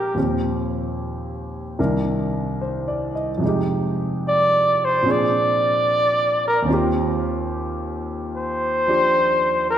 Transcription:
Already playing: grand piano A#2 F3 G#3 C4 D4 G4, muted trumpet G4
0.14 grand piano D#2 A#2 F3 C4
0.18 grand piano G4
1.79 grand piano C2 C3 D#3 D4 A#4
2.61 grand piano C5
2.88 grand piano D5
3.15 grand piano D#5
3.38 grand piano F2 C3
3.43 grand piano G#3 D#4
3.49 grand piano G4
4.28 muted trumpet D5
4.84 muted trumpet C5
5.03 grand piano A#2 F3 C4 D4
5.08 grand piano G#4, muted trumpet D5
6.48 muted trumpet A#4
6.62 grand piano D#2 D#3
6.68 grand piano C4 F4
6.73 grand piano G4
8.36 muted trumpet C5
8.87 grand piano F3 D4 G4
9.70 muted trumpet A#4

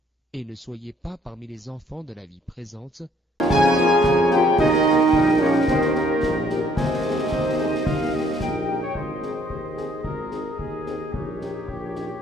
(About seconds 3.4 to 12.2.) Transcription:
Already playing: euphonium F4, woodwind section C#5 G#5
3.49 tuba F2, trombone section C#3, euphonium G#4, trumpet section G#5, flute section G#5, woodwind section A#5, concert bass drum, snare
3.64 snare
3.77 trombone section F3, french horn section A#3 C#4 F4, snare
4.04 tuba F2, trombone section C#3, concert bass drum, snare
4.31 french horn section A#3 C#4 F4, euphonium G4, trumpet section G5, flute section G5, snare
4.58 tuba D#2, trombone section D#3, euphonium D#4, woodwind section A#4 G5, trumpet section D#5, flute section D#5, concert bass drum, snare, crash
4.86 french horn section A#3 D#4 G4
5.13 tuba A#1, trombone section G3, concert bass drum, snare
5.40 trombone section F3, french horn section A#3 D#4 G4, euphonium C#4, trumpet section C#5, flute section C#5
5.67 tuba D#2, trombone section D#3, euphonium C4, flute section C5, trumpet section C5, concert bass drum, snare
5.82 snare
5.94 french horn section A#3 D#4 G4, euphonium A#3, flute section A#4, trumpet section A#4, snare
6.23 tuba A#1, concert bass drum, snare
6.49 french horn section A#3 D#4 G4, snare
6.76 tuba D#2, trombone section C3, euphonium D#4, woodwind section C5 G#5, trumpet section D#5, flute section D#5, concert bass drum, snare
7.05 french horn section C4 D#4 G#4
7.31 tuba D#2, woodwind section C5, concert bass drum, snare
7.58 french horn section C4 D#4 G#4
7.85 tuba D#2, woodwind section F5, concert bass drum, snare
8.13 french horn section A#3 D#4 G4, woodwind section D#5
8.40 tuba A#1, trumpet section A#4, woodwind section G5, concert bass drum, snare
8.67 french horn section A#3 D#4 G4
8.81 trumpet section C#5
8.95 tuba G#1, woodwind section G#4 D#5, trumpet section C5, concert bass drum
9.22 french horn section C4 D#4 G#4, snare
9.48 tuba D#2, trumpet section C5, concert bass drum
9.76 french horn section C4 D#4 G#4, snare
10.04 tuba G#1, trumpet section A#4, concert bass drum
10.31 french horn section C4 D#4 G#4, snare
10.58 tuba D#2, trumpet section G#4, concert bass drum
10.86 french horn section C4 D#4 G#4, snare
11.13 tuba A#1, trumpet section D#4, woodwind section G4 C#5, concert bass drum
11.40 french horn section C#4 D#4 G4, snare
11.67 tuba A#1, trumpet section G4, concert bass drum
11.94 french horn section C#4 D#4 G4, snare

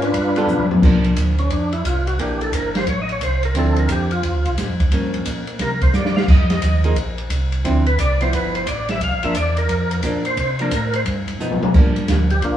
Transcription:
Already playing: tonewheel organ G#2 C#4
0.02 tonewheel organ D4 F4 B4, ride
0.14 tonewheel organ G2, kick, ride
0.36 hollow-body jazz guitar G3 B3 F4 A4, ride
0.47 tonewheel organ B2, hi-hat pedal, mid tom
0.58 tonewheel organ G2, floor tom
0.70 tonewheel organ F2, floor tom
0.82 tonewheel organ C2, hollow-body jazz guitar F3 A#3 D4, kick, crash
1.04 ride
1.16 tonewheel organ D2, kick, hi-hat pedal, ride
1.38 tonewheel organ C#4, ride
1.50 tonewheel organ F2 D4, kick, ride
1.72 tonewheel organ E4, ride
1.85 tonewheel organ C2 F4, kick, hi-hat pedal, ride
2.07 tonewheel organ F#4, ride
2.19 tonewheel organ A#1 G4, hollow-body jazz guitar E3 A#3 D4 G4, kick, ride
2.41 tonewheel organ A4, ride
2.53 tonewheel organ G1 A#4, kick, hi-hat pedal, ride
2.75 tonewheel organ C5, snare, ride
2.87 tonewheel organ A1 C#5, kick, ride
3.02 tonewheel organ D#5
3.09 tonewheel organ C#5, ride
3.21 tonewheel organ C2 C5, kick, hi-hat pedal, ride
3.43 tonewheel organ A#4, ride
3.55 tonewheel organ D2 A4, hollow-body jazz guitar D3 F3 C4 E4, kick, ride
3.76 tonewheel organ A#4, ride
3.89 tonewheel organ F2 G4, kick, hi-hat pedal, ride
4.11 tonewheel organ F4, ride
4.23 tonewheel organ E2, kick, ride
4.34 tonewheel organ D2
4.45 tonewheel organ C2, ride
4.58 tonewheel organ A2, kick, snare, hi-hat pedal, ride
4.69 tonewheel organ F2
4.80 tonewheel organ D2, kick, ride
4.92 tonewheel organ G2, hollow-body jazz guitar F3 A#3 C#4, kick, ride
5.14 tonewheel organ G2, ride
5.25 tonewheel organ A#2, kick, hi-hat pedal, ride
5.47 ride
5.59 tonewheel organ C3 A#4, kick, snare, ride
5.81 tonewheel organ C5, kick, ride
5.93 tonewheel organ G2 D5, snare, hi-hat pedal
6.05 snare
6.16 tonewheel organ F5, snare
6.28 tonewheel organ F2 D#5, kick, crash
6.50 snare, ride
6.62 tonewheel organ D#2, kick, hi-hat pedal, ride
6.84 hollow-body jazz guitar F3 A#3 D#4 G#4, ride
6.96 tonewheel organ A#1, kick, ride
7.18 ride
7.30 tonewheel organ C2, kick, hi-hat pedal, ride
7.52 ride
7.65 tonewheel organ D2, hollow-body jazz guitar D3 F3 C4 E4, kick, ride
7.86 tonewheel organ B4, ride
7.98 tonewheel organ C2 D5, kick, hi-hat pedal, ride
8.21 hollow-body jazz guitar F3 B3 E4, tonewheel organ C5, ride
8.33 tonewheel organ G1 B4, kick, ride
8.55 tonewheel organ C5, ride
8.67 tonewheel organ A1 D5, kick, hi-hat pedal, ride
8.89 tonewheel organ E5, snare, ride
9.01 tonewheel organ C2 F5, kick, ride
9.11 tonewheel organ A#1
9.23 tonewheel organ G1 E5, hollow-body jazz guitar F3 A#3 D4, ride
9.35 tonewheel organ E2 D5, kick, hi-hat pedal, ride
9.57 tonewheel organ A#4, ride
9.69 tonewheel organ F2, kick, ride
9.91 ride
10.03 tonewheel organ A#2, hollow-body jazz guitar F3 A#3 D4, kick, hi-hat pedal, ride
10.25 tonewheel organ C5, ride
10.37 tonewheel organ C3 C5, kick, ride
10.59 hollow-body jazz guitar F3 A#3 D4, tonewheel organ A#4, ride
10.71 tonewheel organ A2 A#4, kick, hi-hat pedal, ride
10.93 tonewheel organ C5, ride
11.06 tonewheel organ G2, kick, ride
11.27 tonewheel organ G2, ride
11.39 tonewheel organ B2, hollow-body jazz guitar F3 B3 D#4, hi-hat pedal
11.51 floor tom
11.63 floor tom
11.74 tonewheel organ G2, hollow-body jazz guitar F3 A#3 D4, kick, crash
11.96 ride
12.08 tonewheel organ D2, kick, snare, hi-hat pedal, ride
12.30 tonewheel organ G4, ride
12.42 tonewheel organ A#1 A#3 D4 F4, kick, ride

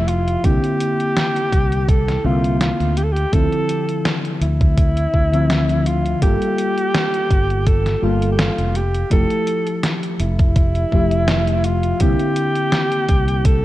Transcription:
Already playing: fretless electric bass F1, fm electric piano F3 A3 G4 E5
0.08 alto saxophone F4, closed hi-hat
0.28 closed hi-hat
0.43 fretless electric bass C2, fm electric piano D3 A#3 C4 E4, alto saxophone G4, kick, closed hi-hat
0.64 closed hi-hat
0.80 closed hi-hat
1.00 closed hi-hat
1.17 snare, closed hi-hat
1.36 closed hi-hat
1.52 fretless electric bass C2, kick, closed hi-hat
1.72 closed hi-hat
1.88 alto saxophone A4, kick, closed hi-hat
2.08 snare, closed hi-hat
2.24 fretless electric bass C2, fm electric piano D3 A#3 C4 E5, alto saxophone F4
2.44 closed hi-hat
2.61 alto saxophone F4, snare, closed hi-hat
2.80 fretless electric bass D2, closed hi-hat
2.97 alto saxophone G4, closed hi-hat
3.04 alto saxophone A4
3.12 alto saxophone G4
3.16 closed hi-hat
3.32 fretless electric bass D2, fm electric piano D3 F3 C4 E4, alto saxophone A4, kick, closed hi-hat
3.52 closed hi-hat
3.69 closed hi-hat
3.89 closed hi-hat
4.05 snare, closed hi-hat
4.25 closed hi-hat
4.41 fretless electric bass D2, alto saxophone E4, closed hi-hat
4.61 kick, closed hi-hat
4.77 kick, closed hi-hat
4.97 closed hi-hat
5.13 fretless electric bass D2, kick
5.32 fm electric piano D3 F3 C4 E5, closed hi-hat
5.50 snare, closed hi-hat
5.69 closed hi-hat
5.86 alto saxophone F4, closed hi-hat
6.06 closed hi-hat
6.21 fretless electric bass G1, fm electric piano G3 A#3 F4 A4, alto saxophone G4, kick, closed hi-hat
6.42 closed hi-hat
6.58 closed hi-hat
6.78 closed hi-hat
6.95 snare, closed hi-hat
7.14 closed hi-hat
7.31 fretless electric bass G1, kick, closed hi-hat
7.50 closed hi-hat
7.67 alto saxophone A4, kick, closed hi-hat
7.86 snare, closed hi-hat
8.02 fretless electric bass G1, fm electric piano G3 A#3 F4 A4, alto saxophone F4
8.22 closed hi-hat
8.32 alto saxophone G4
8.39 alto saxophone F4, snare, closed hi-hat
8.58 fretless electric bass F1, closed hi-hat
8.75 alto saxophone G4, closed hi-hat
8.95 closed hi-hat
9.10 fretless electric bass F1, fm electric piano F3 A3 E4 G4, alto saxophone A4, kick, closed hi-hat
9.31 closed hi-hat
9.47 closed hi-hat
9.67 closed hi-hat
9.83 snare, closed hi-hat
10.03 closed hi-hat
10.20 fretless electric bass F1, alto saxophone E4, closed hi-hat
10.39 kick, closed hi-hat
10.56 kick, closed hi-hat
10.75 closed hi-hat
10.91 fretless electric bass F1, fm electric piano F3 A3 G4 E5, kick
11.11 closed hi-hat
11.28 snare, closed hi-hat
11.47 closed hi-hat
11.64 alto saxophone F4, closed hi-hat
11.83 closed hi-hat
11.99 fretless electric bass C2, fm electric piano D3 A#3 C4 E4, alto saxophone G4, kick, closed hi-hat
12.19 closed hi-hat
12.36 closed hi-hat
12.55 closed hi-hat
12.72 snare, closed hi-hat
12.92 closed hi-hat
13.09 fretless electric bass C2, kick, closed hi-hat
13.28 closed hi-hat
13.45 alto saxophone A4, kick, closed hi-hat

